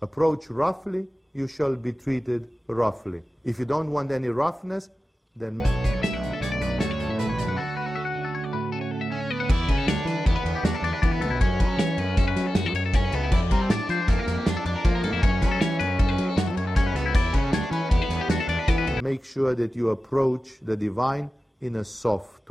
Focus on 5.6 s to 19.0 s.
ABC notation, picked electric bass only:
X:1
M:5/4
L:1/16
Q:1/4=157
K:Edor
V:1 name="Picked electric bass" clef=bass
B,,,3 B,,, z B,,,2 z B,,,2 B,,,2 D,,3 A,,2 A,,,2 F,, | z16 z4 | E,,2 C,2 D,, z E, z E,, z E,, z E,, z E,, z E,2 D,, B,,, | F,,2 F,2 E,2 F,,2 F,,2 F, z F,, F, F,,4 C,,2 |
=F,,2 G,2 A,, z =F, z F,, z F,, z F,, z F,, z F,2 A,, F,, | F,,2 F,2 E,2 F,,2 F,,2 F, z F,, F, F,,4 C,,2 | E,,2 C,2 D,, z E, z E,, z E,, z E,, z E,, z E,2 D,, B,,, |]